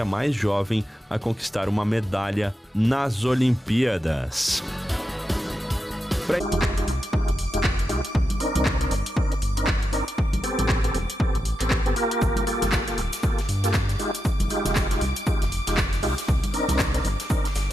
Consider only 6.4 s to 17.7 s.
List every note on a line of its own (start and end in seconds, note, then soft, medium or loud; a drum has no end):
6.40 6.74 G#3 medium
6.40 6.74 D#4 medium
6.40 6.74 F4 medium
6.40 6.74 G4 loud
6.40 12.20 D6 medium
6.52 6.84 F1 loud
6.52 closed hi-hat medium
6.52 high conga loud
6.52 low conga loud
6.62 kick loud
6.62 clap loud
6.77 6.91 G#3 medium
6.77 6.91 D#4 medium
6.77 6.91 F4 medium
6.77 6.91 G4 medium
6.77 closed hi-hat medium
6.87 7.00 C2 loud
6.87 open hi-hat loud
6.87 high conga medium
7.03 closed hi-hat medium
7.13 7.30 G#3 medium
7.13 7.31 D#4 medium
7.13 7.31 F4 medium
7.13 7.31 G4 medium
7.13 kick loud
7.28 7.47 F1 medium
7.28 closed hi-hat soft
7.39 open hi-hat loud
7.53 7.91 F1 medium
7.53 7.67 G#3 medium
7.53 7.67 D#4 medium
7.53 7.68 F4 medium
7.53 7.68 G4 medium
7.53 closed hi-hat medium
7.64 kick loud
7.64 clap loud
7.79 closed hi-hat soft
7.89 8.01 C2 medium
7.89 8.01 G#3 loud
7.89 8.01 D#4 medium
7.89 8.01 F4 medium
7.89 8.01 G4 loud
7.89 open hi-hat medium
8.05 closed hi-hat medium
8.15 8.27 C2 loud
8.15 kick loud
8.30 closed hi-hat medium
8.30 high conga medium
8.40 8.77 C4 medium
8.40 8.77 D4 medium
8.40 8.77 D#4 medium
8.40 8.77 A#4 loud
8.40 open hi-hat loud
8.55 8.88 C2 loud
8.55 closed hi-hat medium
8.55 high conga medium
8.55 low conga medium
8.65 kick loud
8.65 clap loud
8.81 8.94 C4 medium
8.81 8.95 D4 medium
8.81 8.95 D#4 medium
8.81 8.95 A#4 medium
8.81 closed hi-hat medium
8.91 9.03 G1 loud
8.91 open hi-hat medium
8.91 high conga medium
9.06 closed hi-hat medium
9.16 9.34 C4 medium
9.16 9.34 D4 medium
9.16 9.34 D#4 medium
9.16 9.34 A#4 medium
9.16 kick loud
9.32 closed hi-hat soft
9.42 10.03 G1 medium
9.42 open hi-hat loud
9.57 9.71 C4 medium
9.57 9.71 D4 medium
9.57 9.71 D#4 medium
9.57 9.71 A#4 medium
9.57 closed hi-hat medium
9.67 kick loud
9.67 clap loud
9.67 low conga medium
9.83 closed hi-hat soft
9.92 10.04 C4 loud
9.92 10.04 D4 medium
9.92 10.05 D#4 medium
9.92 10.05 A#4 loud
9.92 open hi-hat loud
10.08 closed hi-hat medium
10.18 kick loud
10.33 10.41 A1 loud
10.33 closed hi-hat medium
10.33 high conga medium
10.43 10.80 B3 medium
10.43 10.81 C4 medium
10.43 10.81 G4 medium
10.43 10.81 A4 loud
10.43 open hi-hat loud
10.59 10.91 A1 loud
10.59 closed hi-hat medium
10.59 high conga medium
10.59 low conga medium
10.69 kick loud
10.69 clap loud
10.84 10.98 B3 medium
10.84 10.98 C4 medium
10.84 10.98 G4 medium
10.84 10.98 A4 medium
10.84 closed hi-hat soft
10.94 11.06 E1 loud
10.94 open hi-hat loud
10.94 high conga medium
11.10 closed hi-hat medium
11.20 11.37 B3 medium
11.20 11.37 C4 medium
11.20 11.38 G4 medium
11.20 11.38 A4 medium
11.20 kick loud
11.35 11.54 A1 medium
11.35 closed hi-hat soft
11.45 open hi-hat loud
11.60 11.85 A1 loud
11.60 11.82 B3 medium
11.60 11.82 C4 medium
11.60 11.82 G4 medium
11.60 11.83 A4 medium
11.60 clap soft
11.60 closed hi-hat medium
11.70 kick loud
11.70 clap loud
11.86 11.94 G1 medium
11.86 11.94 B3 loud
11.86 11.95 C4 medium
11.86 11.95 G4 medium
11.86 11.95 A4 loud
11.86 closed hi-hat soft
11.96 12.44 A#3 loud
11.96 12.45 F4 medium
11.96 12.45 G4 medium
11.96 12.45 A#4 loud
11.96 open hi-hat loud
12.11 closed hi-hat medium
12.22 12.33 G1 loud
12.22 17.73 D6 medium
12.22 kick loud
12.22 cabasa medium
12.22 shaker medium
12.36 closed hi-hat medium
12.36 high conga medium
12.36 cabasa soft
12.47 12.84 A#3 medium
12.47 12.84 F4 medium
12.47 12.84 G4 medium
12.47 12.84 A4 loud
12.47 open hi-hat loud
12.47 shaker medium
12.62 12.94 G1 loud
12.62 snare soft
12.62 closed hi-hat medium
12.62 high conga medium
12.62 low conga medium
12.62 cabasa medium
12.72 kick loud
12.72 snare loud
12.72 clap loud
12.72 cabasa medium
12.72 shaker medium
12.87 13.01 A#3 medium
12.87 13.01 F4 medium
12.87 13.01 G4 medium
12.87 13.02 A4 medium
12.87 snare soft
12.87 closed hi-hat medium
12.87 cabasa soft
12.98 13.10 D1 loud
12.98 open hi-hat loud
12.98 high conga medium
12.98 shaker medium
13.13 snare soft
13.13 closed hi-hat medium
13.13 cabasa medium
13.23 13.41 A#3 medium
13.23 13.41 F4 medium
13.23 13.41 G4 medium
13.23 13.41 A4 medium
13.23 kick loud
13.23 cabasa medium
13.23 shaker medium
13.38 snare medium
13.38 closed hi-hat soft
13.38 cabasa soft
13.49 13.96 G2 medium
13.49 open hi-hat loud
13.49 shaker medium
13.64 13.77 A#3 medium
13.64 13.78 F4 medium
13.64 13.78 G4 medium
13.64 13.78 A4 medium
13.64 snare soft
13.64 closed hi-hat medium
13.64 cabasa medium
13.74 kick loud
13.74 snare loud
13.74 clap loud
13.74 low conga medium
13.74 cabasa medium
13.74 shaker medium
13.89 snare soft
13.89 closed hi-hat soft
13.89 cabasa soft
13.99 14.11 G#3 medium
13.99 14.11 D#4 medium
13.99 14.11 F4 medium
13.99 14.11 G4 loud
13.99 open hi-hat loud
13.99 shaker medium
14.14 closed hi-hat medium
14.14 cabasa medium
14.25 kick loud
14.25 cabasa medium
14.25 shaker medium
14.40 14.48 F1 loud
14.40 closed hi-hat soft
14.40 closed hi-hat medium
14.40 high conga medium
14.40 cabasa soft
14.50 14.87 G#3 medium
14.50 14.87 D#4 medium
14.50 14.87 F4 medium
14.50 14.88 G4 loud
14.50 open hi-hat loud
14.50 shaker medium
14.65 14.98 F1 loud
14.65 snare soft
14.65 closed hi-hat medium
14.65 high conga medium
14.65 low conga medium
14.65 cabasa medium
14.76 kick loud
14.76 snare loud
14.76 clap loud
14.76 cabasa medium
14.76 shaker medium
14.91 15.05 G#3 medium
14.91 15.05 D#4 medium
14.91 15.05 F4 medium
14.91 15.05 G4 medium
14.91 snare medium
14.91 closed hi-hat medium
14.91 cabasa soft
15.01 15.13 C2 loud
15.01 open hi-hat medium
15.01 high conga medium
15.01 shaker medium
15.16 closed hi-hat medium
15.16 cabasa medium
15.26 15.44 G#3 medium
15.26 15.44 D#4 medium
15.26 15.44 F4 medium
15.26 15.44 G4 medium
15.26 kick loud
15.26 cabasa medium
15.26 shaker medium
15.42 15.61 F1 medium
15.42 snare soft
15.42 closed hi-hat soft
15.42 cabasa soft
15.52 open hi-hat medium
15.52 shaker medium
15.67 16.04 F1 medium
15.67 15.81 G#3 medium
15.67 15.81 D#4 medium
15.67 15.81 F4 medium
15.67 15.81 G4 medium
15.67 snare soft
15.67 closed hi-hat medium
15.67 cabasa medium
15.77 kick loud
15.77 snare loud
15.77 clap loud
15.77 cabasa medium
15.77 shaker medium
15.93 snare medium
15.93 closed hi-hat soft
15.93 cabasa soft
16.02 16.15 C2 medium
16.02 16.14 G#3 loud
16.02 16.15 D#4 medium
16.02 16.15 F4 medium
16.02 16.15 G4 loud
16.02 open hi-hat medium
16.18 snare medium
16.18 closed hi-hat medium
16.18 cabasa medium
16.28 16.40 C2 loud
16.28 kick loud
16.28 cabasa medium
16.28 shaker medium
16.44 closed hi-hat medium
16.44 high conga medium
16.44 cabasa soft
16.53 16.91 C4 medium
16.53 16.91 D4 medium
16.53 16.91 D#4 medium
16.53 16.91 A#4 loud
16.53 open hi-hat loud
16.53 shaker medium
16.69 17.01 C2 loud
16.69 snare soft
16.69 closed hi-hat medium
16.69 high conga medium
16.69 low conga medium
16.69 cabasa medium
16.79 kick loud
16.79 snare loud
16.79 clap loud
16.79 cabasa medium
16.79 shaker medium
16.94 17.08 C4 medium
16.94 17.08 D4 medium
16.94 17.08 D#4 medium
16.94 17.08 A#4 medium
16.94 snare soft
16.94 closed hi-hat medium
16.94 cabasa soft
17.04 17.17 G1 loud
17.04 open hi-hat medium
17.04 high conga medium
17.04 shaker medium
17.20 snare medium
17.20 closed hi-hat medium
17.20 cabasa medium
17.30 17.47 C4 medium
17.30 17.48 D4 medium
17.30 17.48 D#4 medium
17.30 17.48 A#4 medium
17.30 kick loud
17.30 cabasa medium
17.30 shaker medium
17.45 snare medium
17.45 closed hi-hat soft
17.45 cabasa soft
17.55 17.73 G1 medium
17.55 snare loud
17.55 open hi-hat medium
17.55 shaker medium